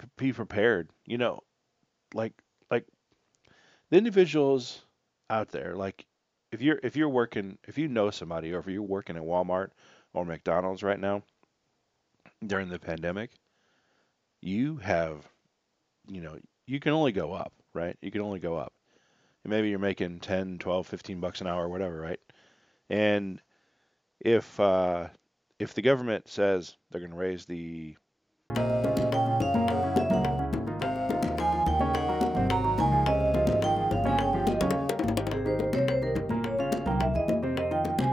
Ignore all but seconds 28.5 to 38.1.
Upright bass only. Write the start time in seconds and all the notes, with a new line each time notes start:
Already playing: A#1
28.98 A#2
29.40 F#2
30.11 C#2
30.53 G#1
31.24 D#2
31.66 D#2
32.37 G#1
32.79 C#2
33.48 G#1
33.91 G1
34.61 D#2
35.03 G#1
35.74 C2
36.15 G1
36.86 C2
37.14 D#2
37.28 F2
37.98 C2